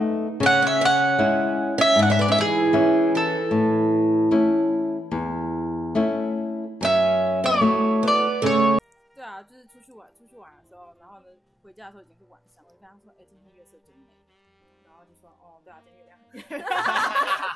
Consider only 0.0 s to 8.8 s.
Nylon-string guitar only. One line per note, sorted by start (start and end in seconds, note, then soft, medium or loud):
0.00 0.26 A3 medium
0.00 0.26 B3 medium
0.00 0.27 D#4 medium
0.40 1.16 C#3 medium
1.18 1.81 G#3 medium
1.18 1.81 C#4 soft
1.18 1.81 E4 medium
1.96 2.71 G#2 medium
2.73 3.35 E3 medium
2.73 3.35 C#4 medium
2.73 3.36 E4 medium
3.51 4.28 A2 medium
4.31 4.96 A3 soft
4.31 4.96 C#4 soft
4.31 4.96 E4 medium
5.12 5.93 E2 medium
5.95 6.63 A3 soft
5.95 6.63 C#4 soft
5.95 6.64 E4 soft
6.81 7.60 F#2 medium
7.61 8.25 A3 soft
7.61 8.26 E4 soft
7.61 8.26 F#4 medium
8.43 8.79 C#3 medium